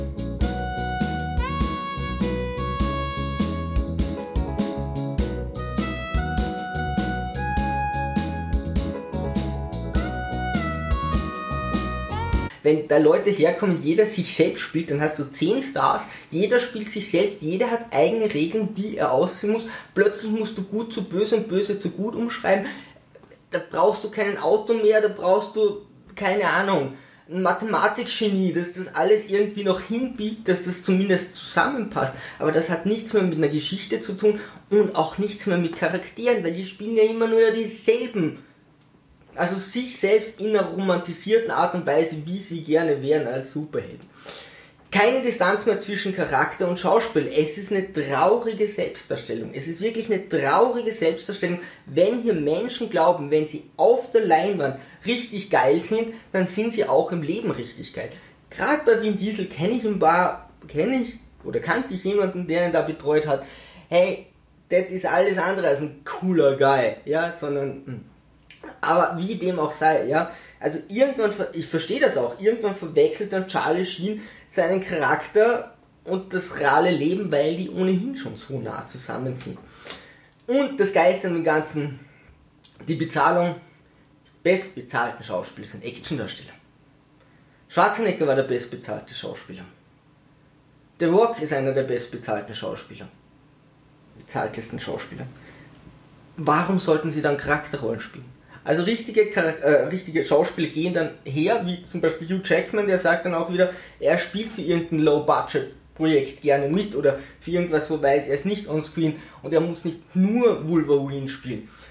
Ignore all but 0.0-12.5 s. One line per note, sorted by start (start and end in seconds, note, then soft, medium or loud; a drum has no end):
0.00 0.39 E3 medium
0.00 0.38 G#3 medium
0.00 0.38 C#4 medium
0.00 0.36 G#5 medium
0.16 0.36 A#1 medium
0.16 0.29 G#3 medium
0.16 0.29 C#4 medium
0.16 0.30 E4 medium
0.16 0.30 C#5 medium
0.16 closed hi-hat medium
0.16 tambourine medium
0.39 0.70 B1 loud
0.39 2.78 D#3 medium
0.39 0.59 F#3 medium
0.39 2.78 F#3 medium
0.39 0.59 B3 medium
0.39 2.78 B3 medium
0.39 0.59 D#4 medium
0.39 0.60 B4 loud
0.39 1.35 F#5 loud
0.39 kick medium
0.39 snare medium
0.39 closed hi-hat medium
0.39 tambourine medium
0.77 0.95 B1 medium
0.77 0.89 F#3 medium
0.77 0.89 B3 medium
0.77 0.90 D#4 medium
0.77 0.90 B4 medium
0.77 closed hi-hat medium
0.77 tambourine medium
1.00 1.38 D#2 medium
1.00 1.19 F#3 medium
1.00 1.19 B3 medium
1.00 1.20 D#4 medium
1.00 1.20 B4 medium
1.00 snare loud
1.00 closed hi-hat medium
1.00 tambourine loud
1.19 closed hi-hat medium
1.37 1.49 F#3 medium
1.37 1.50 B3 medium
1.37 1.50 D#4 medium
1.37 1.50 B4 medium
1.37 2.17 C#5 medium
1.37 kick medium
1.37 closed hi-hat medium
1.37 tambourine soft
1.49 1.72 D#2 medium
1.49 closed hi-hat medium
1.60 1.79 F#3 medium
1.60 1.80 B3 medium
1.60 1.80 D#4 medium
1.60 1.80 B4 loud
1.60 kick medium
1.60 snare loud
1.60 closed hi-hat medium
1.60 tambourine loud
1.97 2.06 C#2 medium
1.97 2.09 F#3 medium
1.97 2.09 B3 medium
1.97 2.09 D#4 medium
1.97 2.10 B4 medium
1.97 closed hi-hat medium
1.97 tambourine soft
2.09 2.18 B1 medium
2.20 2.49 B1 medium
2.20 2.39 F#3 medium
2.20 2.39 B3 medium
2.20 2.39 D#4 medium
2.20 2.60 B4 medium
2.20 2.40 B4 medium
2.20 snare loud
2.20 closed hi-hat medium
2.20 tambourine medium
2.57 2.75 C2 medium
2.57 2.69 F#3 medium
2.57 2.69 B3 medium
2.57 2.69 D#4 medium
2.57 2.70 B4 medium
2.57 3.77 C#5 medium
2.57 closed hi-hat medium
2.57 tambourine soft
2.79 3.09 C#2 medium
2.79 5.16 E3 medium
2.79 5.16 G#3 medium
2.79 2.99 G#3 medium
2.79 5.16 C#4 medium
2.79 2.99 C#4 medium
2.79 2.99 E4 medium
2.79 2.99 C#5 loud
2.79 kick medium
2.79 snare loud
2.79 closed hi-hat medium
2.79 tambourine medium
3.16 3.35 C#2 medium
3.16 3.28 G#3 medium
3.16 3.29 C#4 medium
3.16 3.29 E4 medium
3.16 3.29 C#5 medium
3.16 closed hi-hat medium
3.16 tambourine medium
3.39 3.77 E2 medium
3.39 3.58 G#3 medium
3.39 3.58 C#4 medium
3.39 3.59 E4 medium
3.39 3.59 C#5 medium
3.39 snare loud
3.39 closed hi-hat medium
3.39 tambourine loud
3.76 3.88 G#3 medium
3.76 3.88 C#4 medium
3.76 3.88 E4 medium
3.76 3.89 C#5 medium
3.76 kick medium
3.76 closed hi-hat medium
3.76 tambourine soft
3.88 4.11 E2 medium
3.98 4.17 G#3 loud
3.98 4.18 C#4 medium
3.98 4.18 E4 loud
3.98 4.18 C#5 loud
3.98 kick medium
3.98 snare loud
3.98 closed hi-hat medium
3.98 tambourine medium
4.17 4.35 G#4 medium
4.17 4.35 B4 medium
4.17 snare soft
4.35 4.45 D#2 medium
4.35 4.47 G#3 medium
4.35 4.47 C#4 medium
4.35 4.48 E4 medium
4.35 4.47 F#4 medium
4.35 4.47 A#4 medium
4.35 4.48 C#5 medium
4.35 kick medium
4.35 closed hi-hat medium
4.35 tambourine soft
4.47 4.56 C#2 medium
4.47 5.15 E4 medium
4.47 5.15 G#4 medium
4.57 4.77 G#3 loud
4.57 4.77 C#4 medium
4.57 4.77 E4 medium
4.57 4.78 C#5 loud
4.57 snare loud
4.57 closed hi-hat medium
4.57 tambourine medium
4.77 4.92 C#2 medium
4.95 5.13 C#3 medium
4.95 5.07 G#3 medium
4.95 5.07 C#4 medium
4.95 5.07 E4 medium
4.95 5.08 C#5 medium
4.95 closed hi-hat medium
4.95 tambourine medium
5.18 5.47 B1 loud
5.18 7.54 D#3 medium
5.18 5.37 F#3 loud
5.18 7.54 F#3 medium
5.18 7.54 B3 medium
5.18 5.37 B3 medium
5.18 5.38 D#4 medium
5.18 5.38 B4 loud
5.18 kick medium
5.18 snare loud
5.18 closed hi-hat medium
5.18 tambourine medium
5.55 6.02 B1 medium
5.55 5.67 F#3 medium
5.55 5.67 B3 medium
5.55 5.67 D#4 medium
5.55 5.67 B4 medium
5.55 5.78 D#5 medium
5.55 5.77 D#6 medium
5.55 closed hi-hat medium
5.55 tambourine medium
5.77 5.97 F#3 medium
5.77 5.97 B3 medium
5.77 5.97 D#4 medium
5.77 5.98 B4 medium
5.77 6.13 E6 medium
5.77 snare loud
5.77 closed hi-hat medium
5.77 tambourine loud
5.81 6.21 E5 medium
6.14 6.47 D#2 medium
6.14 6.27 F#3 medium
6.14 6.27 B3 medium
6.14 6.27 D#4 medium
6.14 6.27 A#4 medium
6.14 6.75 F#6 medium
6.14 kick medium
6.14 closed hi-hat medium
6.14 tambourine soft
6.19 6.77 F#5 medium
6.37 6.57 F#3 medium
6.37 6.57 B3 medium
6.37 6.57 D#4 medium
6.37 6.57 B4 medium
6.37 kick medium
6.37 snare loud
6.37 closed hi-hat medium
6.37 tambourine loud
6.57 snare soft
6.74 6.84 D#2 medium
6.74 6.86 F#3 medium
6.74 6.86 B3 medium
6.74 6.86 D#4 medium
6.74 6.87 B4 medium
6.74 7.31 F#6 medium
6.74 closed hi-hat medium
6.74 tambourine soft
6.78 7.32 F#5 loud
6.86 6.95 C#2 loud
6.97 7.26 B1 medium
6.97 7.16 F#3 medium
6.97 7.16 B3 medium
6.97 7.16 D#4 medium
6.97 7.17 B4 loud
6.97 snare loud
6.97 closed hi-hat medium
6.97 tambourine medium
7.34 7.52 C2 medium
7.34 7.46 F#3 medium
7.34 7.46 B3 medium
7.34 7.46 D#4 medium
7.34 7.47 B4 medium
7.34 8.51 G#5 loud
7.34 8.50 G#6 medium
7.34 closed hi-hat medium
7.34 tambourine medium
7.56 7.86 C#2 loud
7.56 9.92 E3 medium
7.56 9.92 G#3 medium
7.56 7.76 G#3 medium
7.56 9.92 C#4 medium
7.56 7.76 C#4 medium
7.56 7.76 E4 medium
7.56 7.76 C#5 medium
7.56 kick medium
7.56 snare loud
7.56 closed hi-hat medium
7.56 tambourine medium
7.93 8.12 C#2 medium
7.93 8.05 G#3 medium
7.93 8.05 C#4 medium
7.93 8.06 E4 medium
7.93 8.06 C#5 medium
7.93 closed hi-hat medium
7.93 tambourine medium
8.16 8.54 E2 medium
8.16 8.35 G#3 medium
8.16 8.35 C#4 medium
8.16 8.36 E4 medium
8.16 8.36 C#5 medium
8.16 snare loud
8.16 closed hi-hat medium
8.16 tambourine loud
8.52 8.64 G#3 medium
8.52 8.65 C#4 medium
8.52 8.65 E4 medium
8.52 8.65 C#5 medium
8.52 kick medium
8.52 closed hi-hat medium
8.52 tambourine soft
8.65 8.88 E2 medium
8.65 closed hi-hat medium
8.76 8.95 G#3 loud
8.76 8.95 C#4 medium
8.76 8.95 E4 loud
8.76 8.95 C#5 loud
8.76 kick medium
8.76 snare loud
8.76 closed hi-hat medium
8.76 tambourine loud
8.94 9.12 G#4 medium
8.94 9.12 B4 medium
9.12 9.22 D#2 medium
9.12 9.24 G#3 loud
9.12 9.24 C#4 medium
9.12 9.25 E4 medium
9.12 9.24 F#4 medium
9.12 9.23 A#4 medium
9.12 9.25 C#5 medium
9.12 closed hi-hat medium
9.12 tambourine soft
9.24 9.33 C#2 medium
9.24 9.92 E4 medium
9.24 9.91 G#4 medium
9.35 9.64 C#2 medium
9.35 snare loud
9.35 closed hi-hat medium
9.35 tambourine medium
9.54 9.72 A#4 medium
9.54 9.72 F#5 medium
9.72 9.90 A#1 medium
9.72 9.84 B4 medium
9.72 9.83 G#5 medium
9.72 closed hi-hat medium
9.72 tambourine medium
9.84 10.12 G#4 medium
9.84 10.12 E5 medium
9.94 10.24 B1 medium
9.94 12.50 F#3 medium
9.94 10.13 B3 medium
9.94 12.30 B3 medium
9.94 10.13 D#4 medium
9.94 12.30 D#4 medium
9.94 10.14 F#4 medium
9.94 10.14 D#5 loud
9.94 10.61 F#5 loud
9.94 10.87 F#6 medium
9.94 kick medium
9.94 snare loud
9.94 closed hi-hat medium
9.94 tambourine medium
10.31 10.50 B1 medium
10.31 10.43 B3 medium
10.31 10.43 D#4 medium
10.31 10.43 F#4 medium
10.31 10.44 D#5 medium
10.31 closed hi-hat medium
10.31 tambourine medium
10.53 10.92 D#2 medium
10.53 10.73 B3 medium
10.53 10.73 D#4 medium
10.53 10.73 F#4 medium
10.53 10.74 D#5 medium
10.53 snare loud
10.53 closed hi-hat loud
10.53 tambourine loud
10.61 10.94 E5 loud
10.73 closed hi-hat medium
10.90 11.02 B3 medium
10.90 11.03 D#4 medium
10.90 11.03 F#4 medium
10.90 11.15 C#5 medium
10.90 11.03 D#5 medium
10.90 11.14 C#6 medium
10.90 kick medium
10.90 closed hi-hat medium
10.90 tambourine soft
11.03 11.26 D#2 medium
11.12 11.32 B3 loud
11.12 11.32 D#4 medium
11.12 11.33 F#4 medium
11.12 12.10 D#5 medium
11.12 11.33 D#5 loud
11.12 12.10 D#6 medium
11.12 kick medium
11.12 snare loud
11.12 closed hi-hat medium
11.12 tambourine loud
11.33 snare soft
11.49 11.60 C#2 medium
11.49 11.62 B3 medium
11.49 11.62 D#4 medium
11.49 11.62 F#4 medium
11.49 11.62 D#5 medium
11.49 closed hi-hat medium
11.49 tambourine soft
11.62 11.71 B1 medium
11.72 12.02 B1 loud
11.72 11.91 B3 medium
11.72 11.92 D#4 medium
11.72 11.92 F#4 medium
11.72 11.92 D#5 loud
11.72 snare loud
11.72 closed hi-hat medium
11.72 tambourine medium
12.09 12.28 F1 medium
12.09 12.21 B3 medium
12.09 12.22 D#4 medium
12.09 12.22 F#4 medium
12.09 12.50 A#4 medium
12.09 12.22 D#5 medium
12.09 12.31 A#5 medium
12.09 closed hi-hat medium
12.09 tambourine medium
12.32 12.50 F#1 medium
12.32 12.50 A#3 medium
12.32 12.50 C#4 medium
12.32 12.50 F#4 medium
12.32 12.50 C#5 medium
12.32 kick loud
12.32 snare medium
12.32 crash medium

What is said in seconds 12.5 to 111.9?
Wenn da Leute herkommen, jeder sich selbst spielt, dann hast du zehn Stars, jeder spielt sich selbst, jeder hat eigene Regeln, wie er aussehen muss. Plötzlich musst du gut zu böse und böse zu gut umschreiben. Da brauchst du keinen Auto mehr, da brauchst du keine Ahnung, ein Mathematikgenie, dass das alles irgendwie noch hinbiegt, dass das zumindest zusammenpasst. Aber das hat nichts mehr mit einer Geschichte zu tun und auch nichts mehr mit Charakteren, weil die spielen ja immer nur dieselben. Also sich selbst in einer romantisierten Art und Weise, wie sie gerne wären als Superhelden. Keine Distanz mehr zwischen Charakter und Schauspiel. Es ist eine traurige Selbstdarstellung. Es ist wirklich eine traurige Selbstdarstellung, wenn hier Menschen glauben, wenn sie auf der Leinwand richtig geil sind, dann sind sie auch im Leben richtig geil. Gerade bei Vin Diesel kenne ich ein paar, kenne ich oder kannte ich jemanden, der ihn da betreut hat. Hey, das ist alles andere als ein cooler Guy, ja, sondern, hm. aber wie dem auch sei, ja. Also irgendwann, ich verstehe das auch, irgendwann verwechselt dann Charlie Sheen seinen Charakter und das reale Leben, weil die ohnehin schon so nah zusammen sind. Und das Geist an dem Ganzen, die Bezahlung, bestbezahlten Schauspieler sind Actiondarsteller. Schwarzenegger war der bestbezahlte Schauspieler. The Rock ist einer der bestbezahlten Schauspieler. Bezahltesten Schauspieler. Warum sollten sie dann Charakterrollen spielen? Also richtige, äh, richtige Schauspieler gehen dann her, wie zum Beispiel Hugh Jackman, der sagt dann auch wieder, er spielt für irgendein Low-Budget-Projekt gerne mit oder für irgendwas, wo weiß, er ist nicht on-screen und er muss nicht nur Wolverine spielen.